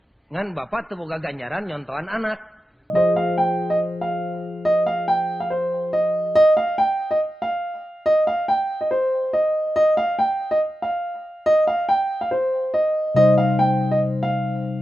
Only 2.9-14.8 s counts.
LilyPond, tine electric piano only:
\new Staff \with { instrumentName = "Tine electric piano" } { \time 4/4 \key f \dorian \tempo 4 = 141 <f f' aes' c''>1~ | <f f' aes' c''>1 | r1 | r1 |
r1 | r1 | <c g ees' c''>1 | }